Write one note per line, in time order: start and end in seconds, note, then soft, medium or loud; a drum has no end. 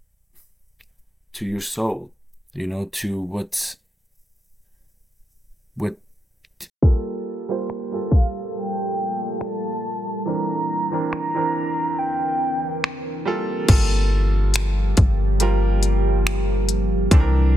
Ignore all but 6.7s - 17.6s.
6.82 7.40 G3 medium
6.82 10.22 G3 medium
6.82 10.22 A#3 medium
6.82 7.41 A#3 medium
6.82 10.22 F4 medium
6.82 7.41 F4 medium
6.82 10.22 A4 medium
6.82 7.41 A4 medium
6.82 kick loud
7.49 7.86 G3 medium
7.49 7.86 A#3 medium
7.49 7.87 F4 medium
7.49 7.87 C5 medium
7.70 finger snap loud
7.92 9.41 G3 medium
7.92 9.41 A#3 medium
7.92 9.41 F4 medium
7.92 9.42 A4 medium
8.11 8.27 F5 medium
8.11 kick medium
8.56 9.37 G5 loud
9.41 10.28 A5 loud
9.41 finger snap loud
10.25 13.22 E3 medium
10.25 10.83 E3 medium
10.25 13.23 C4 medium
10.25 10.84 C4 medium
10.25 13.23 D4 medium
10.25 10.84 D4 medium
10.25 13.23 A#4 medium
10.25 10.84 A#4 medium
10.25 11.12 A#5 loud
10.92 11.29 E3 medium
10.92 11.29 C4 medium
10.92 11.29 D4 medium
10.92 11.30 A#4 medium
11.12 12.00 A#5 loud
11.12 finger snap loud
11.34 12.83 E3 medium
11.34 12.84 C4 medium
11.34 12.84 D4 medium
11.34 12.84 A#4 medium
11.98 13.26 G5 medium
12.84 finger snap loud
13.25 13.64 G3 medium
13.25 13.64 A#3 medium
13.25 13.64 F4 medium
13.25 13.65 A4 loud
13.68 14.93 G1 loud
13.68 17.08 F3 medium
13.68 15.21 G3 medium
13.68 17.08 G3 medium
13.68 17.08 A#3 medium
13.68 15.21 A#3 medium
13.68 15.21 F4 medium
13.68 17.08 G4 medium
13.68 15.22 A4 medium
13.68 kick loud
13.68 closed hi-hat medium
13.68 crash medium
14.54 finger snap loud
14.54 closed hi-hat medium
14.97 17.08 G1 loud
14.97 kick medium
14.97 closed hi-hat medium
15.40 16.92 G3 medium
15.40 16.93 A#3 medium
15.40 16.93 F4 medium
15.40 16.93 A#4 medium
15.40 closed hi-hat medium
15.83 closed hi-hat medium
16.27 finger snap loud
16.69 closed hi-hat medium
17.11 17.57 C2 loud
17.11 17.57 D3 medium
17.11 17.57 E3 medium
17.11 17.57 A#3 medium
17.11 17.57 C4 medium
17.11 17.57 D4 medium
17.11 17.57 E4 loud
17.11 17.19 A4 medium
17.11 kick loud
17.11 closed hi-hat medium
17.20 17.57 A#4 medium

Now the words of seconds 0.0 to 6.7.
to your soul you know to what what